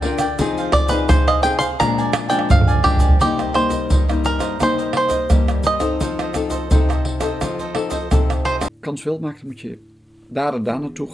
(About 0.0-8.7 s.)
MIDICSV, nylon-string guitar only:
0, 0, Header, 1, 2, 480
1, 0, Start_track
1, 0, Tempo, 701754
1, 274, Time_signature, 4, 2, 24, 8
1, 5940, End_track
2, 0, Start_track
2, 0, Title_t, "Nylon-string guitar"
2, 0, Program_c, 0, 24
2, 0, Note_on_c, 0, 50, 68
2, 24, Note_on_c, 0, 62, 63
2, 28, Note_on_c, 0, 65, 60
2, 31, Note_on_c, 0, 70, 65
2, 170, Note_off_c, 0, 62, 0
2, 172, Note_off_c, 0, 65, 0
2, 173, Note_off_c, 0, 70, 0
2, 251, Note_off_c, 0, 50, 0
2, 274, Note_on_c, 0, 53, 74
2, 276, Note_on_c, 0, 60, 64
2, 279, Note_on_c, 0, 68, 64
2, 280, Note_on_c, 0, 63, 60
2, 596, Note_off_c, 0, 60, 0
2, 596, Note_off_c, 0, 63, 0
2, 598, Note_off_c, 0, 68, 0
2, 616, Note_on_c, 0, 60, 61
2, 618, Note_on_c, 0, 63, 65
2, 622, Note_on_c, 0, 68, 69
2, 730, Note_off_c, 0, 53, 0
2, 751, Note_on_c, 0, 48, 70
2, 946, Note_off_c, 0, 60, 0
2, 947, Note_off_c, 0, 63, 0
2, 947, Note_off_c, 0, 68, 0
2, 984, Note_on_c, 0, 60, 61
2, 987, Note_on_c, 0, 63, 57
2, 991, Note_on_c, 0, 68, 67
2, 1129, Note_off_c, 0, 60, 0
2, 1131, Note_off_c, 0, 63, 0
2, 1133, Note_off_c, 0, 68, 0
2, 1207, Note_off_c, 0, 48, 0
2, 1233, Note_on_c, 0, 46, 74
2, 1234, Note_on_c, 0, 53, 59
2, 1237, Note_on_c, 0, 56, 57
2, 1240, Note_on_c, 0, 62, 69
2, 1553, Note_off_c, 0, 53, 0
2, 1556, Note_off_c, 0, 56, 0
2, 1558, Note_off_c, 0, 62, 0
2, 1572, Note_on_c, 0, 53, 64
2, 1574, Note_on_c, 0, 56, 65
2, 1577, Note_on_c, 0, 62, 68
2, 1688, Note_off_c, 0, 46, 0
2, 1715, Note_on_c, 0, 41, 72
2, 1903, Note_off_c, 0, 53, 0
2, 1905, Note_off_c, 0, 56, 0
2, 1905, Note_off_c, 0, 62, 0
2, 1943, Note_on_c, 0, 53, 54
2, 1946, Note_on_c, 0, 56, 58
2, 1949, Note_on_c, 0, 62, 61
2, 2149, Note_off_c, 0, 53, 0
2, 2151, Note_off_c, 0, 56, 0
2, 2152, Note_off_c, 0, 62, 0
2, 2169, Note_off_c, 0, 41, 0
2, 2196, Note_on_c, 0, 48, 68
2, 2199, Note_on_c, 0, 55, 54
2, 2203, Note_on_c, 0, 58, 53
2, 2204, Note_on_c, 0, 63, 62
2, 2396, Note_off_c, 0, 55, 0
2, 2397, Note_off_c, 0, 58, 0
2, 2399, Note_off_c, 0, 63, 0
2, 2426, Note_on_c, 0, 55, 51
2, 2428, Note_on_c, 0, 58, 56
2, 2432, Note_on_c, 0, 63, 63
2, 2650, Note_off_c, 0, 48, 0
2, 2672, Note_on_c, 0, 43, 62
2, 2750, Note_off_c, 0, 55, 0
2, 2751, Note_off_c, 0, 58, 0
2, 2754, Note_off_c, 0, 63, 0
2, 2798, Note_on_c, 0, 55, 54
2, 2801, Note_on_c, 0, 58, 48
2, 2803, Note_on_c, 0, 63, 57
2, 3117, Note_off_c, 0, 55, 0
2, 3117, Note_off_c, 0, 58, 0
2, 3119, Note_off_c, 0, 63, 0
2, 3128, Note_off_c, 0, 43, 0
2, 3150, Note_on_c, 0, 48, 61
2, 3154, Note_on_c, 0, 55, 48
2, 3154, Note_on_c, 0, 58, 57
2, 3158, Note_on_c, 0, 63, 57
2, 3594, Note_off_c, 0, 55, 0
2, 3595, Note_off_c, 0, 58, 0
2, 3596, Note_off_c, 0, 63, 0
2, 3608, Note_off_c, 0, 48, 0
2, 3629, Note_on_c, 0, 43, 65
2, 3632, Note_on_c, 0, 55, 54
2, 3634, Note_on_c, 0, 58, 53
2, 3638, Note_on_c, 0, 63, 52
2, 3953, Note_off_c, 0, 55, 0
2, 3955, Note_off_c, 0, 58, 0
2, 3956, Note_off_c, 0, 63, 0
2, 3968, Note_on_c, 0, 60, 55
2, 3973, Note_on_c, 0, 63, 54
2, 3976, Note_on_c, 0, 69, 54
2, 4087, Note_off_c, 0, 43, 0
2, 4112, Note_on_c, 0, 53, 68
2, 4302, Note_off_c, 0, 60, 0
2, 4304, Note_off_c, 0, 63, 0
2, 4306, Note_off_c, 0, 69, 0
2, 4341, Note_on_c, 0, 60, 58
2, 4344, Note_on_c, 0, 63, 56
2, 4346, Note_on_c, 0, 69, 65
2, 4549, Note_off_c, 0, 60, 0
2, 4549, Note_off_c, 0, 63, 0
2, 4551, Note_off_c, 0, 69, 0
2, 4568, Note_off_c, 0, 53, 0
2, 4592, Note_on_c, 0, 60, 46
2, 4594, Note_on_c, 0, 48, 66
2, 4598, Note_on_c, 0, 63, 50
2, 4600, Note_on_c, 0, 69, 58
2, 4914, Note_off_c, 0, 60, 0
2, 4916, Note_off_c, 0, 63, 0
2, 4918, Note_off_c, 0, 69, 0
2, 4932, Note_on_c, 0, 60, 60
2, 4933, Note_on_c, 0, 63, 55
2, 4936, Note_on_c, 0, 69, 66
2, 5050, Note_off_c, 0, 48, 0
2, 5068, Note_on_c, 0, 53, 67
2, 5265, Note_off_c, 0, 60, 0
2, 5265, Note_off_c, 0, 63, 0
2, 5267, Note_off_c, 0, 69, 0
2, 5296, Note_on_c, 0, 60, 55
2, 5301, Note_on_c, 0, 63, 54
2, 5302, Note_on_c, 0, 69, 58
2, 5447, Note_off_c, 0, 60, 0
2, 5447, Note_off_c, 0, 63, 0
2, 5449, Note_off_c, 0, 69, 0
2, 5527, Note_off_c, 0, 53, 0
2, 5550, Note_on_c, 0, 48, 69
2, 5550, Note_on_c, 0, 60, 55
2, 5552, Note_on_c, 0, 63, 54
2, 5556, Note_on_c, 0, 69, 60
2, 5874, Note_off_c, 0, 60, 0
2, 5875, Note_off_c, 0, 63, 0
2, 5876, Note_off_c, 0, 69, 0
2, 5895, Note_on_c, 0, 55, 61
2, 5899, Note_on_c, 0, 60, 51
2, 5904, Note_on_c, 0, 62, 66
2, 5940, Note_off_c, 0, 48, 0
2, 5940, Note_off_c, 0, 55, 0
2, 5940, Note_off_c, 0, 60, 0
2, 5940, Note_off_c, 0, 62, 0
2, 5940, End_track
0, 0, End_of_file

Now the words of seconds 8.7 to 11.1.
kans wil maken, dan moet je daar en daar naartoe